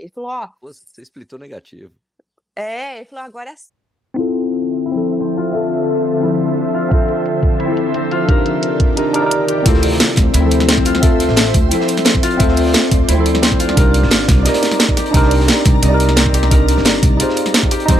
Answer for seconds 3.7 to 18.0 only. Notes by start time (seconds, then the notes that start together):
4.14 D3 F3 C4 E4 F4 A4 C5 E5
4.20 A4
4.86 E4
4.92 F3 C4 E4
4.97 A4
5.20 C4
5.37 F4
5.51 C4 F4 A4 E5
5.57 A4
6.20 F3 C4 E4
6.26 A4
6.74 F4
6.89 C4 F4 E5, kick, closed hi-hat
6.95 A4
7.09 closed hi-hat
7.26 closed hi-hat
7.43 kick, closed hi-hat
7.60 E4, closed hi-hat
7.66 F3 C4 E4
7.72 A4
7.77 closed hi-hat
7.94 C4, closed hi-hat
8.11 F4, closed hi-hat
8.26 C3 D#3 D4 D#4 G4 A#4 D5, kick, closed hi-hat
8.32 A#4
8.46 closed hi-hat
8.63 closed hi-hat
8.80 kick, closed hi-hat
8.96 D4 D#4 G4 A#4, closed hi-hat
9.13 D4 D#4 G4 A#4, closed hi-hat
9.20 D#4 G4 D5
9.26 A#4
9.31 closed hi-hat
9.48 G4, closed hi-hat
9.63 D2 C4 E4 F4 C5 E5, kick, closed hi-hat
9.69 A4
9.74 snare
9.82 closed hi-hat, open hi-hat
9.92 snare
10.00 snare, closed hi-hat
10.16 D2, kick, snare, closed hi-hat, open hi-hat
10.34 D2 E4, closed hi-hat
10.41 F3 C4 E4
10.46 A4
10.51 closed hi-hat
10.60 snare
10.69 C4, snare, closed hi-hat
10.77 kick, snare
10.85 F4, closed hi-hat, open hi-hat
10.95 snare
11.00 C4 F4 A4 E5, kick, closed hi-hat
11.06 A4
11.20 closed hi-hat
11.28 A1, snare
11.36 snare, closed hi-hat
11.54 D2, kick, closed hi-hat, open hi-hat
11.69 F3 C4 E4 D5, closed hi-hat
11.75 A4
11.80 snare
11.88 closed hi-hat
11.97 snare, closed hi-hat
12.05 snare, closed hi-hat
12.15 kick, snare
12.23 F4, closed hi-hat, open hi-hat
12.31 closed hi-hat
12.37 D2 C4 F4 E5, kick, closed hi-hat
12.43 A4
12.48 snare
12.56 closed hi-hat, open hi-hat
12.66 snare
12.74 snare, closed hi-hat
12.91 D2, kick, closed hi-hat, open hi-hat
13.09 D2 E4, closed hi-hat
13.15 F3 C4 E4
13.20 A4
13.26 closed hi-hat
13.35 snare
13.43 C4, snare, closed hi-hat
13.52 kick, snare
13.60 F4, closed hi-hat, open hi-hat
13.69 snare
13.74 C2 D4 D#4 G4 A#4 A#5, kick, closed hi-hat
13.80 A#4
13.94 closed hi-hat
14.03 G1, snare
14.11 snare, closed hi-hat
14.28 C2, kick, snare, closed hi-hat, open hi-hat
14.43 D#4 G4 D5, snare, closed hi-hat
14.49 A#4
14.54 snare, closed hi-hat
14.62 snare, closed hi-hat
14.71 snare, closed hi-hat
14.79 snare, closed hi-hat
14.89 kick, snare
14.97 G4, snare, closed hi-hat, open hi-hat
15.06 closed hi-hat
15.11 C2 C4 D4 D#4 G4, kick, closed hi-hat
15.17 A#4
15.23 snare
15.31 closed hi-hat, open hi-hat
15.40 snare
15.48 snare, closed hi-hat
15.65 C2, kick, snare, closed hi-hat, open hi-hat
15.82 C2 D#4, closed hi-hat
15.89 D#4 G4 D5
15.94 A#4
16.00 closed hi-hat
16.09 snare
16.16 C4, snare, closed hi-hat
16.26 kick, snare
16.34 G4, closed hi-hat, open hi-hat
16.43 snare
16.49 D4 D#4 A#4, kick, closed hi-hat
16.53 G4 A#4
16.69 closed hi-hat
16.77 G1, snare
16.85 snare, closed hi-hat
17.03 C2, kick, closed hi-hat, open hi-hat
17.17 D#4 F4 G4 G#4 G5, closed hi-hat
17.23 C5
17.29 snare
17.37 closed hi-hat
17.46 snare, closed hi-hat
17.54 snare, closed hi-hat
17.63 kick, snare
17.71 G4, closed hi-hat, open hi-hat
17.80 closed hi-hat
17.86 F2 G#3 C4 D#4 G4, kick, closed hi-hat
17.91 C5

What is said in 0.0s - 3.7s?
Ele falou: Ó. Oh, você explitou negativo. É, ele falou: agora